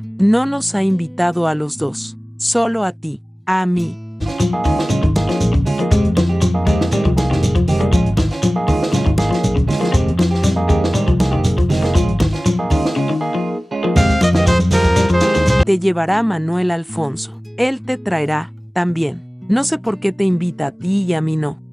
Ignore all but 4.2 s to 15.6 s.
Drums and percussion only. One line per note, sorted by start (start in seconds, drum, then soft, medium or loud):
4.27 snare soft
4.27 closed hi-hat soft
4.40 closed hi-hat medium
4.40 high conga medium
4.40 shekere medium
4.64 kick medium
4.64 open hi-hat medium
4.64 low conga medium
4.64 shekere soft
4.79 snare medium
4.90 closed hi-hat medium
4.90 high conga medium
4.90 shekere medium
5.03 kick medium
5.03 closed hi-hat soft
5.15 snare soft
5.15 closed hi-hat medium
5.15 high conga medium
5.15 shekere soft
5.29 snare soft
5.29 closed hi-hat soft
5.41 closed hi-hat medium
5.41 high conga medium
5.41 shekere medium
5.54 kick medium
5.54 closed hi-hat soft
5.66 open hi-hat medium
5.66 low conga medium
5.66 shekere soft
5.80 closed hi-hat soft
5.91 kick medium
5.91 closed hi-hat medium
5.91 shekere medium
6.05 closed hi-hat soft
6.17 snare medium
6.17 closed hi-hat soft
6.17 high conga medium
6.17 low conga medium
6.17 shekere soft
6.41 closed hi-hat medium
6.41 high conga medium
6.41 shekere medium
6.66 kick medium
6.66 closed hi-hat medium
6.66 low conga medium
6.66 shekere soft
6.81 snare medium
6.91 closed hi-hat medium
6.91 shekere medium
7.05 kick medium
7.05 closed hi-hat soft
7.17 snare soft
7.17 closed hi-hat medium
7.17 high conga loud
7.17 shekere soft
7.32 snare soft
7.43 closed hi-hat medium
7.43 high conga medium
7.43 shekere medium
7.55 kick medium
7.55 closed hi-hat soft
7.55 high conga medium
7.67 open hi-hat medium
7.67 low conga medium
7.67 shekere soft
7.81 closed hi-hat soft
7.92 kick medium
7.92 closed hi-hat medium
7.92 shekere medium
8.06 closed hi-hat soft
8.17 kick medium
8.17 snare medium
8.17 closed hi-hat medium
8.17 high conga medium
8.17 low conga medium
8.17 shekere soft
8.31 snare soft
8.31 closed hi-hat soft
8.43 closed hi-hat medium
8.43 high conga medium
8.43 shekere medium
8.68 kick medium
8.68 open hi-hat medium
8.68 low conga medium
8.68 shekere soft
8.83 snare medium
8.93 snare soft
8.93 closed hi-hat medium
8.93 high conga medium
8.93 shekere medium
9.06 kick medium
9.06 closed hi-hat soft
9.18 snare soft
9.18 closed hi-hat medium
9.18 high conga medium
9.18 shekere soft
9.32 snare soft
9.32 closed hi-hat soft
9.44 closed hi-hat medium
9.44 high conga medium
9.44 shekere medium
9.57 kick medium
9.57 closed hi-hat soft
9.69 snare soft
9.69 open hi-hat medium
9.69 low conga medium
9.69 shekere soft
9.83 snare soft
9.83 closed hi-hat soft
9.94 kick medium
9.94 closed hi-hat medium
9.94 shekere medium
10.08 closed hi-hat soft
10.19 snare medium
10.19 closed hi-hat soft
10.19 high conga medium
10.19 shekere soft
10.34 snare soft
10.43 snare soft
10.43 closed hi-hat medium
10.43 high conga medium
10.43 shekere medium
10.69 kick medium
10.69 closed hi-hat soft
10.69 low conga medium
10.69 shekere soft
10.84 snare medium
10.95 closed hi-hat medium
10.95 shekere medium
11.08 kick medium
11.08 closed hi-hat soft
11.20 snare soft
11.20 closed hi-hat soft
11.20 high conga loud
11.20 shekere soft
11.44 closed hi-hat medium
11.44 high conga medium
11.44 shekere medium
11.58 kick medium
11.58 closed hi-hat soft
11.58 high conga medium
11.70 snare soft
11.70 open hi-hat medium
11.70 low conga medium
11.70 shekere soft
11.83 snare soft
11.83 closed hi-hat soft
11.95 kick medium
11.95 closed hi-hat medium
11.95 shekere medium
12.08 closed hi-hat soft
12.20 kick medium
12.20 snare medium
12.20 closed hi-hat medium
12.20 high conga medium
12.20 low conga medium
12.20 shekere soft
12.33 snare soft
12.33 closed hi-hat soft
12.46 closed hi-hat medium
12.46 high conga medium
12.46 shekere medium
12.70 kick medium
12.70 open hi-hat medium
12.70 low conga medium
12.70 shekere soft
12.85 snare medium
13.96 kick loud
13.96 snare soft
13.96 closed hi-hat medium
13.96 low conga medium
13.96 shekere medium
14.09 kick medium
14.09 shekere soft
14.21 closed hi-hat medium
14.21 high conga medium
14.21 shekere medium
14.33 snare medium
14.33 low conga medium
14.33 shekere soft
14.47 kick medium
14.47 closed hi-hat medium
14.47 shekere loud
14.59 closed hi-hat soft
14.59 high conga medium
14.59 shekere soft
14.71 open hi-hat medium
14.71 high conga medium
14.71 low conga medium
14.71 shekere medium
14.84 kick medium
14.84 shekere soft
14.96 snare soft
14.96 closed hi-hat medium
14.96 shekere medium
15.09 closed hi-hat soft
15.09 shekere soft
15.20 snare medium
15.20 closed hi-hat medium
15.20 shekere medium
15.34 snare soft
15.34 closed hi-hat soft
15.34 shekere soft
15.46 snare soft
15.46 closed hi-hat medium
15.46 high conga medium
15.46 shekere medium
15.59 kick medium
15.59 snare soft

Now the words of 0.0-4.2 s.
No nos ha invitado a los dos. Solo a ti. A mí.